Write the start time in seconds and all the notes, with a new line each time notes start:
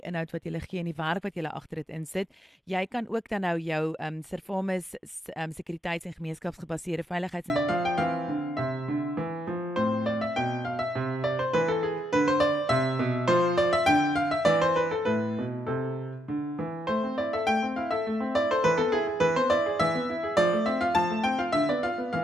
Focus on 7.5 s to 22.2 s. Already playing: D3
7.56 D5
7.69 F3 F5
7.85 G5
7.98 E3 C4 F5
8.28 D3
8.57 C3 E5
8.88 D3
9.17 E3
9.47 F3
9.76 A2 C4 C5
10.06 D5
10.21 E5
10.36 B2 G5
10.65 F5
10.79 E5
10.95 C3
11.24 D5
11.39 C5
11.53 E3 B4
11.68 A4
11.83 G#4
12.13 D3 B4
12.28 C5
12.40 D5
12.69 C3 E5
12.99 B2
13.28 F3 F4 C5
13.58 D5
13.73 E5
13.86 D3 G5
14.16 F5
14.31 E5
14.45 E3 D5
14.62 C5
14.76 B4
14.91 A4
15.05 A2 E4 B4
15.39 B2
15.67 C3 A4
16.28 D3
16.59 E3
16.87 A3 C5
17.03 C4
17.18 E4 D5
17.33 A4 E5
17.47 A3 G5
17.63 C4
17.76 E4 F5
17.91 A4 E5
18.07 A3
18.20 C4
18.35 E4 D5
18.51 A4 C5
18.64 E3 B4
18.78 B3 A4
18.92 E4 G#4
19.07 G#4
19.20 E3 B4
19.36 B3 C5
19.50 E4 D5
19.66 G#4
19.79 E3 E5
19.95 B3
20.10 E4
20.23 G#4
20.37 F3 D5
20.53 A3
20.66 C4 E5
20.81 F4 F5
20.95 F3 A5
21.10 A3
21.23 C4 G5
21.39 F4 F5
21.52 D3 E5
21.69 B3 D5
21.83 F4 F5
21.98 B3
22.13 E3 F5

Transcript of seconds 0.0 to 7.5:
die inhoud wat jy gee en die werk wat jy agter dit insit. Jy kan ook dan nou jou ehm um, Servamus ehm um, sekuriteits- en gemeenskapsgebaseerde veiligheids-